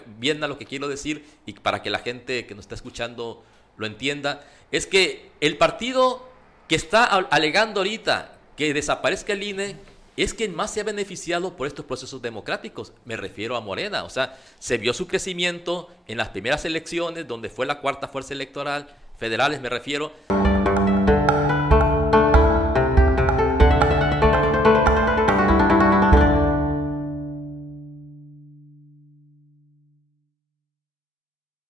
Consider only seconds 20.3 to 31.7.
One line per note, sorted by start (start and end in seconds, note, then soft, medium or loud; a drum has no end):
20.30 20.65 G2 medium
20.30 21.60 A3 medium
20.30 21.28 D4 medium
20.30 21.05 B4 medium
20.45 21.56 D5 medium
20.45 calabash thump medium
20.55 calabash click soft
20.66 21.13 G2 medium
20.77 calabash click medium
20.87 21.90 E5 medium
20.97 calabash click soft
21.07 22.39 D3 medium
21.07 calabash thump medium
21.29 calabash click medium
21.39 calabash click soft
21.49 22.72 B4 medium
21.71 22.12 A3 medium
21.71 calabash thump medium
21.71 calabash click soft
21.81 calabash click soft
22.13 24.13 A3 medium
22.13 23.81 D4 medium
22.13 calabash click soft
22.34 23.91 E4 medium
22.34 calabash thump medium
22.34 calabash click medium
22.44 calabash click soft
22.75 23.16 C3 medium
22.97 23.66 G4 medium
22.97 calabash thump medium
23.08 calabash click soft
23.18 23.65 C3 medium
23.29 calabash click medium
23.38 24.70 A4 medium
23.50 calabash click soft
23.60 24.91 D3 medium
23.60 24.00 F#5 medium
23.60 calabash thump medium
23.60 calabash click soft
23.71 23.90 E5 medium
23.81 24.22 D5 medium
23.81 calabash click medium
23.91 24.11 E5 medium
24.01 24.97 F#5 medium
24.12 25.15 E5 medium
24.12 calabash click soft
24.22 24.64 A3 medium
24.22 24.43 D5 medium
24.22 calabash thump medium
24.33 24.53 C5 medium
24.33 calabash click soft
24.43 24.85 D5 medium
24.54 24.74 C5 medium
24.65 26.64 A3 medium
24.65 25.02 B4 medium
24.65 calabash click soft
24.75 24.96 C5 medium
24.86 25.96 D5 medium
24.86 calabash thump medium
24.86 calabash click medium
24.96 26.15 C5 medium
25.07 26.30 B4 medium
25.17 26.49 A4 medium
25.28 25.69 G2 medium
25.28 25.86 G4 medium
25.28 calabash click medium
25.38 25.76 F#4 medium
25.48 25.69 E4 medium
25.48 calabash thump medium
25.48 calabash click soft
25.59 26.02 D4 medium
25.70 26.17 G2 medium
25.70 25.92 E4 medium
25.70 calabash click soft
25.80 27.26 F#4 medium
25.80 calabash click medium
25.91 27.49 E4 medium
25.91 calabash click soft
26.02 26.16 D4 medium
26.12 29.95 D3 medium
26.12 calabash thump medium
26.17 29.99 D4 medium
26.17 30.03 D5 medium